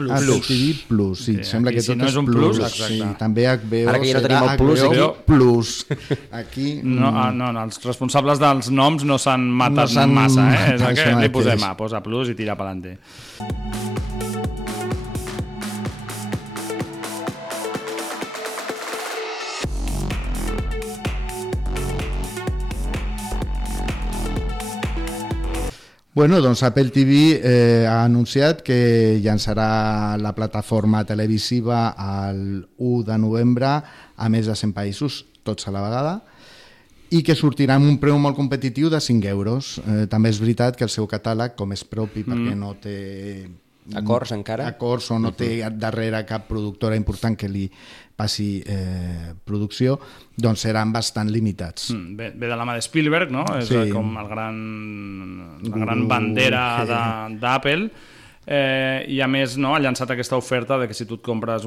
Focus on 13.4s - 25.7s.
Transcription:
13.40 19.13 A2 medium
13.40 19.13 G#3 medium
13.40 19.17 G#3 medium
13.40 15.82 F#4 medium
13.40 19.17 F#5 medium
13.40 19.17 A5 medium
13.40 riser medium
13.50 kick loud
13.50 closed hi-hat medium
13.73 snare medium
13.73 open hi-hat medium
13.86 closed hi-hat soft
13.97 kick loud
13.97 snare medium
13.97 closed hi-hat medium
14.10 closed hi-hat soft
14.21 14.29 A4 medium
14.21 open hi-hat loud
14.33 14.40 A4 medium
14.33 closed hi-hat medium
14.44 kick loud
14.44 closed hi-hat medium
14.57 closed hi-hat soft
14.68 snare medium
14.68 open hi-hat medium
14.81 15.15 F#4 medium
14.81 closed hi-hat medium
14.91 kick loud
14.91 snare medium
14.91 closed hi-hat medium
15.04 closed hi-hat soft
15.15 kick medium
15.15 open hi-hat loud
15.28 snare medium
15.28 closed hi-hat medium
15.39 kick loud
15.39 closed hi-hat medium
15.62 snare medium
15.62 open hi-hat medium
15.75 closed hi-hat soft
15.86 19.13 E4 medium
15.86 kick loud
15.86 snare medium
15.86 closed hi-hat medium
15.99 closed hi-hat soft
16.10 snare medium
16.10 open hi-hat loud
16.23 closed hi-hat medium
16.33 kick loud
16.33 snare medium
16.33 closed hi-hat medium
16.46 closed hi-hat soft
16.57 snare medium
16.57 open hi-hat medium
16.70 16.78 A4 medium
16.70 closed hi-hat medium
16.80 kick loud
16.80 snare medium
16.80 closed hi-hat medium
16.93 closed hi-hat soft
17.04 snare medium
17.04 open hi-hat loud
17.17 closed hi-hat medium
17.28 kick loud
17.28 snare medium
17.28 closed hi-hat medium
17.51 snare medium
17.51 open hi-hat loud
17.64 17.73 A4 medium
17.64 closed hi-hat soft
17.75 17.85 A4 medium
17.75 kick loud
17.75 snare medium
17.75 closed hi-hat medium
17.88 snare medium
17.88 closed hi-hat soft
17.99 snare medium
17.99 open hi-hat loud
18.11 snare medium
18.11 closed hi-hat medium
18.22 18.33 A4 medium
18.22 kick loud
18.22 snare loud
18.22 closed hi-hat medium
18.35 snare medium
18.35 closed hi-hat soft
18.46 snare loud
18.46 open hi-hat medium
18.59 snare medium
18.59 closed hi-hat soft
18.69 18.80 A4 medium
18.69 kick loud
18.69 snare loud
18.69 closed hi-hat medium
18.69 reverse cymbal medium
18.76 snare medium
18.82 snare medium
18.82 closed hi-hat soft
18.88 snare medium
18.93 19.03 A4 medium
18.93 kick medium
18.93 snare loud
18.93 open hi-hat loud
19.00 snare medium
19.06 snare medium
19.06 closed hi-hat medium
19.11 snare medium
19.17 19.27 A4 medium
19.40 19.51 A4 loud
19.64 19.98 F#1 loud
19.64 25.70 A2 medium
19.64 25.70 G#3 medium
19.64 23.41 F#4 medium
19.64 kick loud
19.64 closed hi-hat medium
19.64 crash loud
19.64 impact medium
19.77 closed hi-hat soft
19.88 finger snap medium
19.88 open hi-hat loud
20.00 20.09 F#1 medium
20.00 closed hi-hat medium
20.11 20.33 E1 medium
20.11 25.70 F#5 medium
20.11 kick loud
20.11 clap loud
20.11 closed hi-hat medium
20.24 closed hi-hat soft
20.35 20.69 E1 loud
20.35 open hi-hat medium
20.48 20.56 A4 medium
20.48 closed hi-hat medium
20.58 20.67 A4 medium
20.58 kick loud
20.58 closed hi-hat medium
20.71 20.78 A4 medium
20.71 closed hi-hat soft
20.82 finger snap medium
20.82 open hi-hat loud
20.90 25.70 A5 medium
20.95 closed hi-hat medium
21.06 kick loud
21.06 clap loud
21.06 closed hi-hat medium
21.29 finger snap medium
21.29 open hi-hat medium
21.42 closed hi-hat medium
21.53 kick loud
21.53 closed hi-hat medium
21.66 21.87 F#1 loud
21.66 closed hi-hat soft
21.76 21.85 A4 medium
21.76 finger snap medium
21.76 clap soft
21.76 open hi-hat loud
21.89 22.22 F#1 medium
21.89 21.96 A4 medium
21.89 closed hi-hat medium
22.00 kick loud
22.00 clap loud
22.00 closed hi-hat medium
22.13 closed hi-hat soft
22.24 open hi-hat medium
22.37 22.71 F#4 medium
22.37 closed hi-hat medium
22.47 kick loud
22.47 closed hi-hat medium
22.60 closed hi-hat soft
22.71 22.82 F#1 loud
22.71 finger snap medium
22.71 kick medium
22.71 open hi-hat loud
22.84 23.05 F#1 loud
22.84 closed hi-hat medium
22.95 kick loud
22.95 clap loud
22.95 closed hi-hat medium
23.18 open hi-hat medium
23.31 23.40 F#1 loud
23.31 closed hi-hat medium
23.42 23.76 F#1 loud
23.42 25.70 B4 medium
23.42 kick loud
23.42 closed hi-hat medium
23.55 closed hi-hat soft
23.66 finger snap medium
23.66 open hi-hat loud
23.78 23.87 F#1 medium
23.78 closed hi-hat medium
23.89 24.11 E1 medium
23.89 kick loud
23.89 clap loud
23.89 closed hi-hat medium
24.02 closed hi-hat soft
24.13 24.47 E1 loud
24.13 open hi-hat loud
24.26 24.34 A4 medium
24.26 closed hi-hat medium
24.36 24.45 A4 medium
24.36 kick loud
24.36 closed hi-hat medium
24.49 24.56 A4 medium
24.49 closed hi-hat soft
24.60 finger snap medium
24.60 open hi-hat loud
24.73 closed hi-hat medium
24.84 kick loud
24.84 clap loud
24.84 closed hi-hat medium
24.96 25.15 E4 medium
25.07 finger snap medium
25.07 open hi-hat medium
25.20 closed hi-hat soft
25.31 25.51 E4 medium
25.31 kick loud
25.31 closed hi-hat medium
25.44 25.65 F#1 loud
25.44 closed hi-hat soft
25.55 finger snap medium
25.55 clap soft
25.55 open hi-hat loud

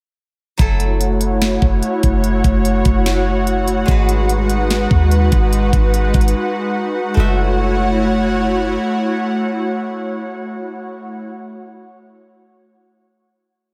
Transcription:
0.58 1.58 F#1 loud
0.58 3.93 F#3 medium
0.58 3.85 A3 medium
0.58 3.85 E4 medium
0.58 7.13 F#4 medium
0.58 3.85 A4 medium
0.58 3.85 C#5 medium
0.58 7.13 F#5 medium
0.58 kick loud
0.58 closed hi-hat medium
0.80 closed hi-hat medium
1.01 closed hi-hat medium
1.21 closed hi-hat medium
1.42 snare loud
1.42 closed hi-hat medium
1.62 1.82 F#1 loud
1.62 kick medium
1.83 closed hi-hat medium
2.03 2.43 F#1 loud
2.03 kick medium
2.03 closed hi-hat medium
2.24 closed hi-hat medium
2.44 2.84 F#1 loud
2.44 kick loud
2.44 closed hi-hat medium
2.65 closed hi-hat medium
2.85 3.84 F#1 loud
2.85 kick loud
2.85 closed hi-hat medium
3.06 snare loud
3.06 closed hi-hat medium
3.47 closed hi-hat medium
3.68 closed hi-hat medium
3.86 4.87 G#1 loud
3.86 7.22 G#3 medium
3.86 7.14 G#3 medium
3.86 7.14 D#4 medium
3.86 7.14 F#4 medium
3.86 7.14 B4 medium
3.86 kick loud
3.86 closed hi-hat medium
3.91 7.14 B4 medium
4.09 closed hi-hat medium
4.29 closed hi-hat medium
4.50 closed hi-hat medium
4.70 snare loud
4.70 closed hi-hat medium
4.91 5.30 D#2 loud
4.91 kick medium
5.11 closed hi-hat medium
5.32 5.72 G#1 loud
5.32 kick medium
5.32 closed hi-hat medium
5.53 closed hi-hat medium
5.73 6.13 G#1 loud
5.73 kick medium
5.73 closed hi-hat medium
5.94 closed hi-hat medium
6.14 6.34 G#1 loud
6.14 kick loud
6.14 closed hi-hat soft
6.14 open hi-hat medium
6.21 closed hi-hat medium
6.28 closed hi-hat medium
7.14 8.77 F#1 loud
7.14 11.68 A3 medium
7.14 11.22 A3 medium
7.14 11.22 E4 medium
7.14 11.22 F#4 medium
7.14 11.68 F#4 medium
7.14 11.22 C#5 medium
7.14 11.22 F#5 medium
7.20 11.68 E5 medium

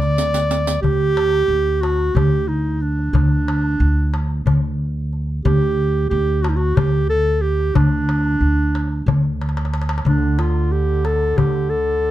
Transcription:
0.00 0.79 D2 medium
0.00 0.81 D5 loud
0.00 riq soft
0.00 darbuka ka soft
0.18 riq medium
0.18 darbuka ka soft
0.34 riq medium
0.51 riq medium
0.67 riq medium
0.82 1.45 D2 medium
0.82 1.83 G4 loud
0.82 darbuka dum medium
1.17 darbuka tek medium
1.48 2.11 D2 medium
1.81 2.17 F#4 medium
1.81 darbuka tek medium
2.15 3.10 D2 medium
2.15 2.50 G4 medium
2.15 darbuka dum medium
2.48 2.83 D#4 medium
2.81 3.14 D4 medium
2.81 darbuka ka soft
2.99 darbuka ka soft
3.13 3.76 D2 medium
3.13 4.43 D4 medium
3.13 darbuka dum medium
3.48 darbuka tek medium
3.80 4.42 D2 medium
4.14 darbuka tek medium
4.46 5.41 D2 medium
4.46 darbuka dum medium
5.13 darbuka ka soft
5.45 6.07 D2 loud
5.45 6.07 G4 medium
5.45 darbuka dum medium
6.10 6.73 D2 medium
6.10 6.44 G4 medium
6.42 6.51 F#4 medium
6.42 darbuka tek medium
6.49 6.58 D#4 medium
6.56 6.77 F#4 medium
6.76 7.72 D2 medium
6.76 7.09 G4 medium
6.76 darbuka dum loud
7.10 7.43 A4 loud
7.41 7.77 G4 medium
7.41 darbuka ka soft
7.60 darbuka ka soft
7.75 8.37 D2 loud
7.75 9.40 D4 medium
7.75 darbuka dum loud
8.09 darbuka tek medium
8.40 9.03 D2 medium
8.40 darbuka ka soft
8.75 darbuka tek medium
9.06 10.02 D2 medium
9.06 darbuka dum medium
9.41 darbuka tek medium
9.49 darbuka ka medium
9.57 darbuka tek medium
9.65 darbuka ka medium
9.74 darbuka tek medium
9.82 darbuka ka medium
9.89 darbuka tek medium
9.98 darbuka ka medium
10.05 11.33 D2 medium
10.05 12.10 D3 medium
10.05 10.40 D4 medium
10.05 darbuka dum medium
10.39 10.74 F4 medium
10.39 darbuka tek medium
10.72 11.07 G4 medium
11.05 11.39 A4 medium
11.05 darbuka tek medium
11.37 12.10 D2 medium
11.37 11.71 G4 medium
11.37 darbuka dum medium
11.70 12.10 A4 medium
11.70 darbuka ka soft
12.03 darbuka ka soft

